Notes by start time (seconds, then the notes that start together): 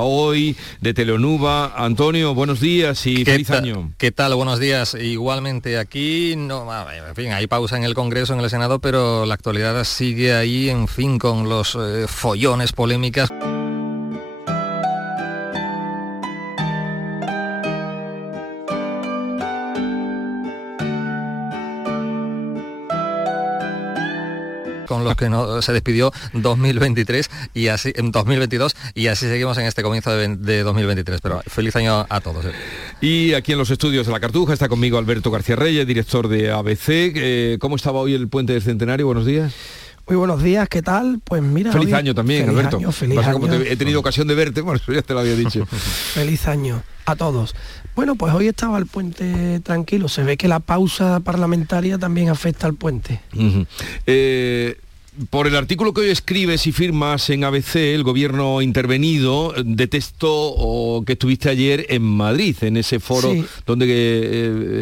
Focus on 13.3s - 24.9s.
Already playing: A3 D4 F#4 A4 F#5
13.41 D3 A3 D4 F#4 A4 D5
14.11 D4 F#4 A4
14.47 E3 G3 D4 E4 B4 E5
14.83 F#5
15.17 G3 D4 E4 B4 G5
15.52 E3 G3 D4 E4 B4 A5
16.22 D4 E4 B4 B5
16.58 D#3 G3 D#4 G4 A#4 A5
17.22 F5
17.28 G3 D#4 G4 A#4 G5
17.63 D#3 G3 D#4 G4 A#4 D#5
18.33 D#4 G4 A#4
18.68 G3 B3 D4 G4 A4 D5
19.03 D5
19.38 B3 D4 G4 A4 F#5
19.75 G3 B3 D4 G4 A4 G5
20.44 D4 G4 A4
20.79 D3 A3 D4 F#4 A4 F#5
21.51 A3 D4 F#4 A4
21.85 D3 A3 D4 F#4 A4 D5
22.55 D4 F#4 A4
22.90 E3 G3 D4 E4 B4 E5
23.26 F#5
23.59 G3 D4 E4 B4 G5
23.95 E3 G3 D4 E4 B4 A5
24.65 D4 E4 B4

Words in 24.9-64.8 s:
con los que no, se despidió 2023 y así, en 2022 y así seguimos en este comienzo de, 2023. Pero feliz año a todos. Y aquí en los estudios de La Cartuja está conmigo Alberto García Reyes, director de ABC. Eh, ¿Cómo estaba hoy el puente del Centenario? Buenos días. Muy buenos días, ¿qué tal? Pues mira. Feliz año también, Alberto. he tenido ocasión de verte, bueno, eso ya te lo había dicho. feliz año a todos. Bueno, pues hoy estaba el puente tranquilo. Se ve que la pausa parlamentaria también afecta al puente por el artículo que hoy escribes y firmas en ABC, el gobierno intervenido detestó que estuviste ayer en Madrid, en ese foro donde eh,